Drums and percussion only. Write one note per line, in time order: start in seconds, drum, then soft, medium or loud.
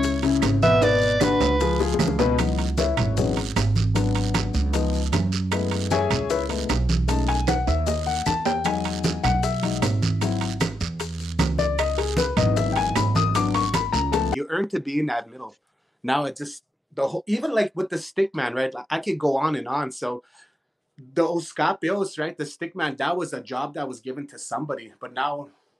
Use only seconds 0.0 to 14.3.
0.03 high bongo medium
0.03 high conga soft
0.03 long guiro medium
0.03 maracas medium
0.23 high bongo soft
0.23 high conga soft
0.23 high timbale medium
0.23 maracas soft
0.42 high bongo medium
0.42 low bongo medium
0.42 high conga soft
0.42 high timbale loud
0.42 low timbale medium
0.42 short guiro medium
0.42 claves medium
0.42 maracas medium
0.62 high conga medium
0.62 short guiro medium
0.62 maracas soft
0.82 high bongo medium
0.82 high timbale loud
0.82 long guiro medium
0.82 maracas medium
1.01 high bongo soft
1.01 high conga soft
1.01 maracas soft
1.20 high bongo medium
1.20 high conga medium
1.20 low timbale medium
1.20 short guiro medium
1.20 claves medium
1.20 maracas medium
1.41 high bongo soft
1.41 low timbale medium
1.41 short guiro medium
1.41 maracas soft
1.60 high bongo medium
1.60 high conga soft
1.60 long guiro medium
1.60 maracas medium
1.80 high bongo medium
1.80 high conga soft
1.80 maracas soft
1.94 high bongo medium
1.99 high conga medium
1.99 low timbale medium
1.99 short guiro medium
1.99 claves medium
1.99 maracas medium
2.08 low bongo medium
2.19 low bongo medium
2.19 low timbale medium
2.19 short guiro medium
2.19 maracas soft
2.38 high bongo medium
2.38 high timbale medium
2.38 long guiro medium
2.38 claves medium
2.38 maracas medium
2.58 high bongo soft
2.58 high conga soft
2.58 high timbale medium
2.58 maracas soft
2.78 high bongo medium
2.78 high conga medium
2.78 low timbale medium
2.78 short guiro medium
2.78 maracas medium
2.97 high bongo soft
2.97 high conga soft
2.97 low conga medium
2.97 high timbale loud
2.97 short guiro medium
2.97 claves medium
2.97 maracas soft
3.17 high bongo medium
3.17 high conga soft
3.17 low conga medium
3.17 long guiro medium
3.17 maracas medium
3.37 high bongo soft
3.37 high conga soft
3.37 high timbale medium
3.37 maracas soft
3.56 high bongo medium
3.56 low bongo medium
3.56 high conga soft
3.56 high timbale medium
3.56 low timbale medium
3.56 short guiro medium
3.56 claves medium
3.56 maracas medium
3.76 high conga medium
3.76 short guiro medium
3.76 maracas soft
3.95 high bongo medium
3.95 high conga soft
3.95 high timbale medium
3.95 long guiro medium
3.95 maracas medium
4.15 high bongo soft
4.15 high conga soft
4.15 high timbale medium
4.15 maracas soft
4.34 high bongo medium
4.34 high conga medium
4.34 high timbale loud
4.34 low timbale medium
4.34 short guiro medium
4.34 claves medium
4.34 maracas medium
4.54 high bongo soft
4.54 short guiro medium
4.54 maracas soft
4.73 high bongo medium
4.73 high conga soft
4.73 high timbale medium
4.73 long guiro medium
4.73 maracas medium
4.93 high conga soft
4.93 maracas soft
5.12 high bongo medium
5.12 low bongo medium
5.12 high conga medium
5.12 high timbale medium
5.12 low timbale medium
5.12 short guiro medium
5.12 claves medium
5.12 maracas medium
5.32 high bongo soft
5.32 short guiro medium
5.32 maracas soft
5.52 high bongo medium
5.52 high conga soft
5.52 high timbale loud
5.52 long guiro medium
5.52 claves medium
5.52 maracas medium
5.71 high bongo soft
5.71 high conga soft
5.71 high timbale medium
5.71 maracas soft
5.91 high bongo medium
5.91 high conga medium
5.91 low timbale medium
5.91 short guiro medium
5.91 maracas medium
6.11 high bongo soft
6.11 high conga soft
6.11 low conga medium
6.11 high timbale loud
6.11 short guiro medium
6.11 claves medium
6.11 maracas soft
6.30 high bongo medium
6.30 high conga soft
6.30 long guiro medium
6.30 maracas medium
6.50 high bongo soft
6.50 high conga soft
6.50 high timbale medium
6.50 maracas soft
6.69 high bongo medium
6.69 low bongo medium
6.69 high conga soft
6.69 high timbale medium
6.69 low timbale medium
6.69 short guiro medium
6.69 claves medium
6.69 maracas medium
6.89 high conga medium
6.89 short guiro medium
6.89 maracas soft
7.08 high bongo medium
7.08 high conga soft
7.08 high timbale medium
7.08 long guiro medium
7.08 maracas medium
7.29 high bongo soft
7.29 high conga soft
7.29 high timbale medium
7.29 maracas soft
7.47 high bongo medium
7.47 high conga medium
7.47 high timbale loud
7.47 short guiro medium
7.47 claves medium
7.47 maracas medium
7.67 high bongo soft
7.67 high timbale medium
7.67 short guiro medium
7.67 maracas soft
7.87 high bongo medium
7.87 high conga soft
7.87 low timbale medium
7.87 long guiro medium
7.87 maracas medium
8.07 high conga soft
8.07 maracas soft
8.26 high bongo medium
8.26 low bongo medium
8.26 high conga medium
8.26 short guiro medium
8.26 claves medium
8.26 maracas medium
8.45 high bongo soft
8.45 low timbale loud
8.45 short guiro medium
8.45 maracas soft
8.65 high bongo medium
8.65 high conga soft
8.65 high timbale medium
8.65 long guiro medium
8.65 claves medium
8.65 maracas medium
8.84 high bongo soft
8.84 high conga soft
8.84 high timbale medium
8.84 maracas soft
9.04 high bongo medium
9.04 high conga loud
9.04 low timbale medium
9.04 short guiro medium
9.04 maracas medium
9.23 high bongo soft
9.23 high conga soft
9.23 low conga medium
9.23 high timbale medium
9.23 short guiro medium
9.23 claves medium
9.23 maracas soft
9.43 high bongo medium
9.43 high conga soft
9.43 long guiro medium
9.43 maracas medium
9.63 high bongo soft
9.63 high conga soft
9.63 high timbale medium
9.63 maracas soft
9.82 high bongo medium
9.82 low bongo medium
9.82 high conga soft
9.82 high timbale medium
9.82 low timbale medium
9.82 short guiro medium
9.82 claves medium
9.82 maracas medium
10.02 high conga medium
10.02 short guiro medium
10.02 maracas soft
10.21 high bongo medium
10.21 high timbale medium
10.21 long guiro medium
10.21 maracas medium
10.41 high bongo soft
10.41 high conga soft
10.41 high timbale medium
10.41 maracas soft
10.60 high bongo medium
10.60 high conga medium
10.60 high timbale medium
10.60 low timbale medium
10.60 short guiro medium
10.60 claves medium
10.60 maracas medium
10.80 high bongo soft
10.80 short guiro medium
10.80 maracas soft
11.00 high bongo medium
11.00 high conga soft
11.00 high timbale medium
11.00 long guiro medium
11.00 maracas medium
11.19 high conga soft
11.19 maracas soft
11.39 high bongo medium
11.39 low bongo medium
11.39 high conga medium
11.39 high timbale medium
11.39 low timbale medium
11.39 short guiro medium
11.39 claves medium
11.39 maracas medium
11.58 high bongo soft
11.58 high conga medium
11.58 short guiro medium
11.58 maracas soft
11.79 high bongo medium
11.79 high timbale loud
11.79 long guiro medium
11.79 claves medium
11.79 maracas medium
11.97 high bongo soft
11.97 high conga soft
11.97 high timbale medium
11.97 maracas soft
12.17 high bongo medium
12.17 high conga loud
12.17 low timbale medium
12.17 short guiro medium
12.17 maracas medium
12.37 high bongo soft
12.37 high conga soft
12.37 low conga medium
12.37 high timbale medium
12.37 short guiro medium
12.37 claves medium
12.37 maracas soft
12.57 high bongo medium
12.57 high conga soft
12.57 long guiro medium
12.57 maracas medium
12.76 high bongo soft
12.76 high conga soft
12.76 high timbale medium
12.76 maracas soft
12.96 high bongo medium
12.96 low bongo medium
12.96 high conga soft
12.96 high timbale medium
12.96 low timbale medium
12.96 short guiro medium
12.96 claves medium
12.96 maracas medium
13.15 high conga medium
13.15 short guiro medium
13.15 maracas soft
13.35 high bongo medium
13.35 high timbale medium
13.35 long guiro medium
13.35 maracas medium
13.54 high bongo soft
13.54 high conga soft
13.54 high timbale medium
13.54 maracas soft
13.74 high bongo medium
13.74 high conga medium
13.74 high timbale loud
13.74 low timbale medium
13.74 short guiro medium
13.74 claves medium
13.74 maracas medium
13.94 high bongo soft
13.94 short guiro medium
13.94 maracas soft
14.13 high bongo loud
14.13 high conga soft
14.13 high timbale medium
14.13 long guiro medium
14.13 maracas medium